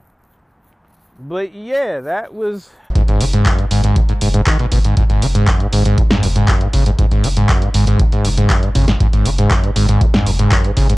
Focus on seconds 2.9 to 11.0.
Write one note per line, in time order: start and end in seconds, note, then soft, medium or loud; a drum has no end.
2.95 3.02 G#2 medium
2.95 kick loud
2.95 closed hi-hat soft
3.08 3.19 G#1 medium
3.08 3.22 G#2 medium
3.08 closed hi-hat soft
3.21 3.42 F#1 medium
3.21 3.25 D#3 medium
3.21 open hi-hat loud
3.33 3.47 G#2 loud
3.33 closed hi-hat soft
3.46 3.60 F#2 medium
3.46 kick loud
3.46 clap loud
3.46 closed hi-hat soft
3.59 3.65 G#2 loud
3.59 closed hi-hat soft
3.71 3.92 G#1 loud
3.71 3.82 G#2 loud
3.71 open hi-hat loud
3.84 3.98 G#2 medium
3.84 closed hi-hat soft
3.96 4.00 A#2 medium
3.96 kick loud
3.96 closed hi-hat soft
4.09 4.13 G#2 medium
4.09 closed hi-hat soft
4.21 4.43 F#1 medium
4.21 4.29 G#2 medium
4.21 open hi-hat loud
4.34 4.41 G#2 loud
4.34 closed hi-hat soft
4.46 4.57 D#3 loud
4.46 kick loud
4.46 clap loud
4.46 closed hi-hat soft
4.59 4.66 B2 medium
4.59 closed hi-hat soft
4.72 4.93 G#1 loud
4.72 4.79 B2 loud
4.72 kick medium
4.72 open hi-hat loud
4.84 4.95 G#2 medium
4.84 closed hi-hat soft
4.97 5.04 G#2 medium
4.97 kick loud
4.97 closed hi-hat soft
5.10 5.20 G#1 loud
5.10 5.24 G#2 medium
5.10 closed hi-hat soft
5.22 5.44 F#1 medium
5.22 5.26 D#3 medium
5.22 open hi-hat loud
5.35 5.49 G#2 loud
5.35 closed hi-hat soft
5.47 5.62 F#2 medium
5.47 kick loud
5.47 clap loud
5.47 closed hi-hat soft
5.60 5.67 G#2 loud
5.60 closed hi-hat soft
5.73 5.94 G#1 medium
5.73 5.83 G#2 loud
5.73 open hi-hat loud
5.85 5.99 G#2 loud
5.85 closed hi-hat soft
5.98 6.02 A#2 medium
5.98 kick loud
5.98 closed hi-hat soft
6.11 6.25 G#2 medium
6.11 snare medium
6.11 closed hi-hat soft
6.11 mid tom medium
6.23 6.44 F#1 medium
6.23 6.27 F#2 loud
6.23 open hi-hat loud
6.36 6.50 G#2 loud
6.36 closed hi-hat soft
6.48 6.63 F#2 medium
6.48 kick loud
6.48 clap loud
6.48 closed hi-hat soft
6.61 6.68 G#2 loud
6.61 closed hi-hat soft
6.73 6.95 G#1 medium
6.73 6.84 C#3 loud
6.73 kick medium
6.73 open hi-hat loud
6.86 6.90 G#2 loud
6.86 closed hi-hat soft
6.99 7.06 G#2 medium
6.99 kick loud
6.99 closed hi-hat medium
7.11 7.22 G#1 medium
7.11 7.25 G#2 medium
7.11 closed hi-hat soft
7.24 7.45 F#1 medium
7.24 7.28 D#3 medium
7.24 open hi-hat loud
7.37 7.51 G#2 loud
7.37 closed hi-hat soft
7.49 7.63 F#2 medium
7.49 kick loud
7.49 clap loud
7.49 closed hi-hat soft
7.62 7.69 G#2 loud
7.62 closed hi-hat soft
7.74 7.95 G#1 medium
7.74 7.85 G#2 loud
7.74 open hi-hat loud
7.87 8.01 G#2 medium
7.87 closed hi-hat soft
7.99 8.04 A#2 medium
7.99 kick loud
7.99 closed hi-hat medium
8.12 8.26 G#2 medium
8.12 closed hi-hat soft
8.25 8.46 F#1 medium
8.25 8.29 F#2 loud
8.25 open hi-hat loud
8.38 8.52 G#2 medium
8.38 closed hi-hat soft
8.50 8.64 F#2 medium
8.50 kick loud
8.50 clap loud
8.50 closed hi-hat soft
8.63 8.70 G#2 loud
8.63 closed hi-hat soft
8.75 8.96 G#1 medium
8.75 8.86 C#3 loud
8.75 kick medium
8.75 mid tom medium
8.75 open hi-hat loud
8.88 8.92 G#2 loud
8.88 snare medium
8.88 closed hi-hat medium
9.00 9.07 G#2 medium
9.00 kick loud
9.00 closed hi-hat medium
9.13 9.24 G#1 medium
9.13 9.27 G#2 medium
9.13 closed hi-hat soft
9.26 9.47 F#1 medium
9.26 9.30 D#3 medium
9.26 open hi-hat loud
9.38 9.52 G#2 loud
9.38 closed hi-hat medium
9.51 9.65 F#2 medium
9.51 kick loud
9.51 clap loud
9.51 closed hi-hat medium
9.64 9.70 G#2 loud
9.64 closed hi-hat soft
9.76 9.97 G#1 loud
9.76 9.87 G#2 loud
9.76 open hi-hat loud
9.89 10.03 G#2 loud
9.89 closed hi-hat medium
10.01 10.05 A#2 medium
10.01 kick loud
10.01 closed hi-hat medium
10.14 10.28 G#2 medium
10.14 snare medium
10.14 closed hi-hat soft
10.14 mid tom medium
10.26 10.48 F#1 medium
10.26 10.31 F#2 loud
10.26 open hi-hat loud
10.39 10.53 G#2 loud
10.39 closed hi-hat medium
10.52 10.66 F#2 medium
10.52 kick loud
10.52 clap loud
10.52 closed hi-hat medium
10.64 10.71 G#2 loud
10.64 closed hi-hat soft
10.77 10.97 G#1 medium
10.77 10.87 C#3 loud
10.77 kick medium
10.77 open hi-hat loud
10.90 10.94 G#2 loud
10.90 closed hi-hat medium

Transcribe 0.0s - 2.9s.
But yeah, that was